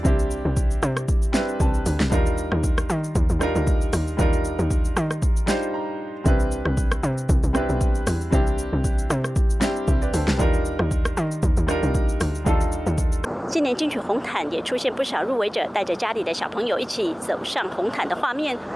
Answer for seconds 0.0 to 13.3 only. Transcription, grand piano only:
0.00 0.03 G3 medium
0.00 0.87 G3 medium
0.00 0.04 C4 medium
0.00 0.88 C4 medium
0.00 0.05 D4 medium
0.00 0.06 E4 medium
0.00 2.13 D5 loud
0.05 0.88 D4 medium
0.05 0.89 E4 medium
0.05 0.89 G4 loud
1.32 1.96 G3 medium
1.32 1.97 C4 medium
1.32 1.97 D4 medium
1.32 1.98 E4 medium
1.32 1.98 B4 loud
1.32 1.58 E5 medium
1.60 2.08 A5 medium
2.10 2.94 G3 medium
2.10 2.95 D4 medium
2.10 2.95 D#4 medium
2.10 2.96 F4 medium
2.10 2.96 A#4 loud
3.39 4.03 G3 medium
3.39 4.04 D4 medium
3.39 4.04 D#4 medium
3.39 4.05 F4 medium
3.39 4.05 A#4 loud
4.17 5.01 G3 medium
4.17 5.02 D4 medium
4.17 5.02 D#4 medium
4.17 5.03 F4 medium
4.17 5.03 A#4 loud
5.46 6.10 G3 medium
5.46 6.11 D4 medium
5.46 6.11 D#4 medium
5.46 6.12 F4 medium
5.46 6.12 C5 loud
5.46 5.72 G5 medium
5.74 6.22 A#5 medium
6.24 7.08 G3 medium
6.24 7.09 C4 medium
6.24 7.09 D4 medium
6.24 7.10 E4 medium
6.24 7.10 B4 loud
7.53 8.17 G3 medium
7.53 8.18 C4 medium
7.53 8.18 D4 medium
7.53 8.19 E4 medium
7.53 8.19 B4 loud
8.31 9.15 G3 medium
8.31 9.15 C4 medium
8.31 9.16 D4 medium
8.31 9.16 E4 medium
8.31 9.17 G4 loud
9.60 10.24 G3 medium
9.60 10.24 C4 medium
9.60 10.25 D4 medium
9.60 10.25 E4 medium
9.60 9.89 G4 loud
9.88 10.02 C5 medium
9.88 10.01 E5 medium
10.02 10.13 B4 medium
10.02 10.13 D5 medium
10.13 10.27 A4 medium
10.13 10.27 C5 medium
10.28 10.53 G4 medium
10.28 10.52 B4 medium
10.37 11.22 G3 medium
10.37 11.22 D4 medium
10.37 11.23 D#4 medium
10.37 11.23 F4 medium
10.37 11.24 A#4 loud
11.67 12.31 G3 medium
11.67 12.31 D4 medium
11.67 12.32 D#4 medium
11.67 12.32 F4 medium
11.67 12.33 A#4 loud
12.44 13.25 G3 medium
12.44 13.25 D4 medium
12.44 13.25 D#4 medium
12.44 13.25 F4 medium
12.44 13.25 A4 medium

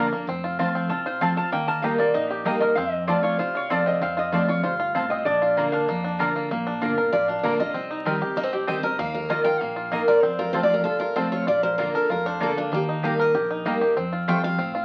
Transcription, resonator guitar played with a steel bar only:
0.89 1.05 A5 loud
1.06 1.21 C5 medium
1.22 1.37 F5 medium
1.37 1.52 A5 loud
1.52 1.68 G5 loud
1.68 1.83 A5 loud
1.82 1.98 F5 medium
1.98 2.14 D5 medium
2.14 2.30 D#5 loud
2.30 2.45 G4 medium
2.46 2.61 A#4 medium
2.60 2.76 D#5 loud
2.75 2.91 F5 loud
2.91 3.07 D#5 loud
3.08 3.22 D5 medium
3.23 3.38 C#5 loud
3.39 3.54 C5 medium
3.57 3.71 C#5 loud
3.71 3.86 D5 medium
3.87 4.02 D#5 loud
4.02 4.17 F5 loud
4.19 4.33 D#5 medium
4.34 4.49 D5 medium
4.49 4.64 C#5 medium
4.64 4.74 C5 medium
5.10 5.25 D#5 loud
5.25 5.69 D5 loud
5.72 6.01 F5 loud

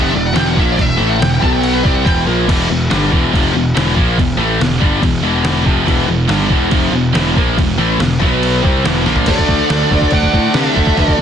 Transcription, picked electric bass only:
0.00 0.12 F1 medium
0.15 0.34 E1 medium
0.36 0.55 E1 loud
0.57 0.76 A#1 loud
0.78 0.98 E1 medium
1.00 1.19 A1 loud
1.21 1.40 E1 medium
1.42 1.81 B1 loud
1.85 2.04 C2 loud
2.06 2.25 E1 loud
2.27 2.46 A#1 loud
2.48 2.67 E1 medium
2.70 2.89 E1 medium
2.92 3.11 G1 loud
3.12 3.31 E1 loud
3.33 3.52 F1 medium
3.55 3.74 E1 medium
3.77 3.96 E1 loud
3.97 4.17 A#1 loud
4.18 4.37 E1 medium
4.37 4.58 A1 loud
4.60 4.80 E1 medium
4.82 5.01 G1 loud
5.02 5.22 E1 medium
5.22 5.63 E1 loud
5.66 5.86 F1 loud
5.87 6.07 E1 loud
6.08 6.28 E1 medium
6.29 6.49 G1 loud
6.50 6.71 E1 loud
6.72 6.90 F1 loud
6.91 7.12 E1 medium
7.14 7.35 E1 medium
7.37 7.56 A#1 loud
7.57 7.77 E1 medium
7.77 7.98 A1 loud
7.98 8.19 E1 medium
8.21 8.61 B1 medium
8.64 8.84 C2 loud
8.85 9.05 E1 medium
9.07 9.26 A#1 loud
9.27 9.41 D2 loud
9.48 9.62 D2 loud
9.70 9.83 D2 loud
9.91 10.04 D2 medium
10.13 10.26 D2 loud
10.33 10.47 A2 medium
10.54 10.68 C3 loud
10.76 10.90 D2 loud
10.98 11.11 D2 loud

